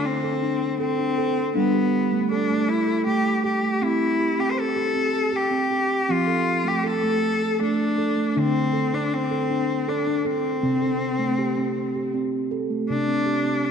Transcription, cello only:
0.05 0.80 C4 medium
0.80 1.52 C4 medium
1.57 2.28 B3 medium
2.31 2.70 D4 medium
2.69 3.06 E4 medium
3.07 3.42 G4 medium
3.45 3.85 G4 medium
3.83 4.41 E4 medium
4.40 4.52 G4 medium
4.51 4.61 C5 medium
4.59 5.37 A4 medium
5.36 6.13 G4 medium
6.12 6.69 F4 medium
6.68 6.89 G4 medium
6.87 7.62 A4 medium
7.62 8.31 D4 medium
8.31 8.40 D4 medium
8.38 8.96 C4 medium
8.94 9.15 D4 medium
9.13 9.90 C4 medium
9.89 10.28 D4 medium
10.26 12.15 C4 medium
12.90 13.66 D4 medium
13.64 13.70 C4 medium

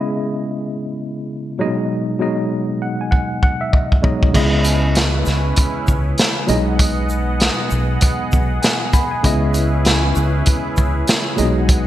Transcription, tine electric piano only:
0.00 1.61 C#3 medium
0.00 1.60 G#3 medium
0.00 1.60 B3 medium
0.00 1.61 E4 medium
0.00 1.61 D#5 loud
1.58 1.66 A#2 medium
1.58 2.11 F#3 medium
1.58 2.11 G#3 medium
1.58 2.11 D#4 medium
1.58 2.12 D#5 loud
1.65 2.13 B2 medium
2.19 3.15 B2 medium
2.19 3.16 F#3 medium
2.19 3.16 G#3 medium
2.19 3.16 D#4 medium
2.19 3.17 D#5 medium
2.82 2.99 F#5 medium
3.01 3.12 G#5 medium
3.11 3.40 F#5 medium
3.43 3.60 F#5 medium
3.61 3.72 E5 medium
3.73 4.01 D#5 medium
4.02 4.28 B2 medium
4.02 4.28 F#3 medium
4.02 4.29 G#3 medium
4.02 4.29 D#4 medium
4.02 4.32 C#5 medium
4.02 4.30 D#5 medium
4.33 5.29 C#3 medium
4.33 5.30 G#3 medium
4.33 5.30 B3 medium
4.33 5.30 E4 medium
4.33 5.31 D#5 loud
6.47 6.56 A#2 medium
6.47 7.47 F#3 medium
6.47 7.48 G#3 medium
6.47 7.48 D#4 medium
6.47 7.48 D#5 loud
6.53 7.50 B2 medium
8.62 8.92 G#5 medium
8.93 9.10 G#5 medium
8.93 9.11 B5 medium
9.11 9.41 G#5 medium
9.23 10.19 C#3 medium
9.23 10.20 G#3 medium
9.23 10.20 B3 medium
9.23 10.20 E4 medium
9.23 10.21 D#5 loud
11.36 11.45 A#2 medium
11.36 11.87 F#3 medium
11.36 11.87 G#3 medium
11.36 11.87 D#4 medium
11.36 11.87 D#5 loud
11.42 11.87 B2 medium

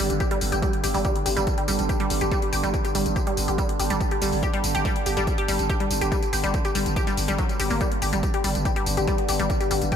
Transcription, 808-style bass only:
0.10 0.20 G1 medium
0.41 0.52 G1 loud
0.52 0.62 G1 medium
0.84 0.94 G1 loud
0.95 1.05 G1 medium
1.26 1.36 G1 loud
1.37 1.47 G1 medium
1.68 1.78 G1 loud
1.79 1.89 G1 medium
2.11 2.21 G1 loud
2.21 2.31 G1 medium
2.53 2.63 G1 loud
2.64 2.74 G1 medium
2.95 3.05 G1 loud
3.06 3.16 G1 medium
3.37 3.47 G1 loud
3.48 3.58 G1 medium
3.79 3.90 G1 loud
3.90 4.00 G1 medium
4.22 4.32 G1 loud
4.32 4.43 G1 medium
4.64 4.74 G1 medium
4.75 4.85 G1 medium
5.06 5.16 G1 loud
5.17 5.27 G1 medium
5.48 5.58 G1 loud
5.59 5.69 G1 medium
5.90 6.01 G1 loud
6.01 6.11 G1 medium
6.33 6.43 G1 loud
6.44 6.54 G1 medium
6.75 6.85 G1 loud
6.86 6.96 G1 medium
7.17 7.28 G1 loud
7.28 7.38 G1 medium
7.60 7.70 G1 loud
7.71 7.81 G1 medium
8.02 8.12 G1 loud
8.13 8.23 G1 medium
8.44 8.55 G1 loud
8.55 8.65 G1 medium
8.86 8.97 G1 loud
8.97 9.07 G1 medium
9.29 9.39 G1 loud
9.39 9.50 G1 medium
9.71 9.81 G1 medium
9.82 9.92 G1 medium

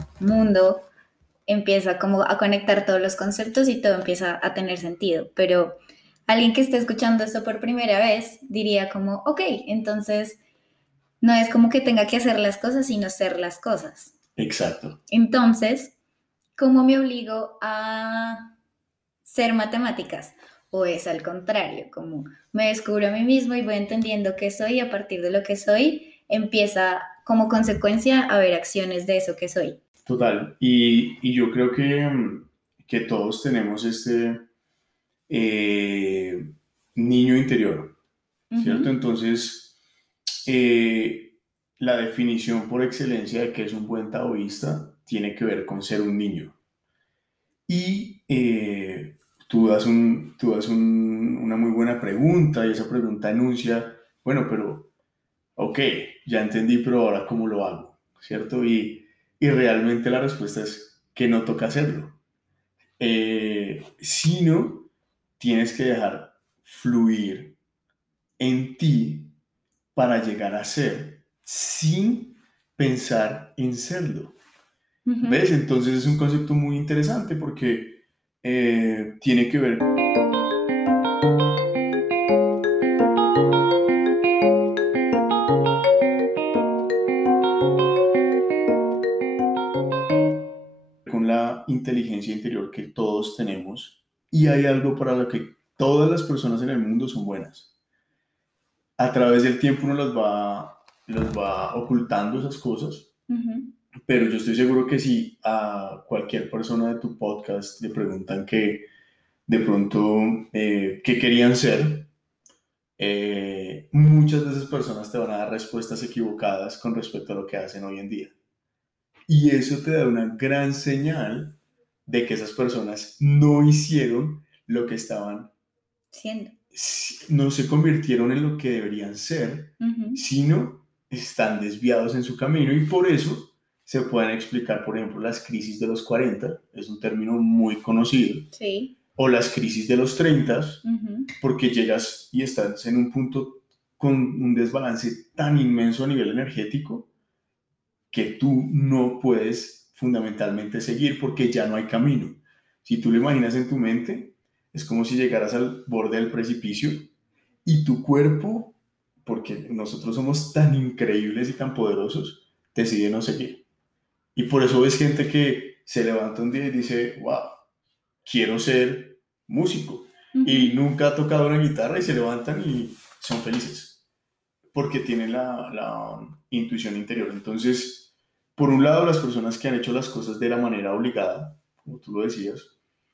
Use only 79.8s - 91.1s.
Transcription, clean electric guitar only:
79.98 80.21 F4 medium
80.33 80.56 C5 medium
80.69 80.92 C4 medium
81.05 81.28 A#4 medium
81.40 81.63 C5 medium
81.75 81.98 C4 medium
82.11 82.34 F4 medium
82.82 83.05 C4 medium
83.17 83.40 G#4 medium
83.53 83.76 A#4 medium
83.88 84.12 C4 medium
84.24 84.47 F4 medium
84.95 85.18 C4 medium
85.31 85.54 G#4 medium
85.66 85.89 A#4 medium
86.02 86.25 C4 medium
86.37 86.60 D#4 medium
87.08 87.31 C4 medium
87.44 87.67 A#4 medium
87.79 88.02 C5 medium
88.15 88.38 C4 medium
88.50 88.73 D#4 medium
89.21 89.44 C4 soft
89.57 89.80 A#4 medium
89.92 90.15 C5 medium
90.10 90.26 D#4 medium

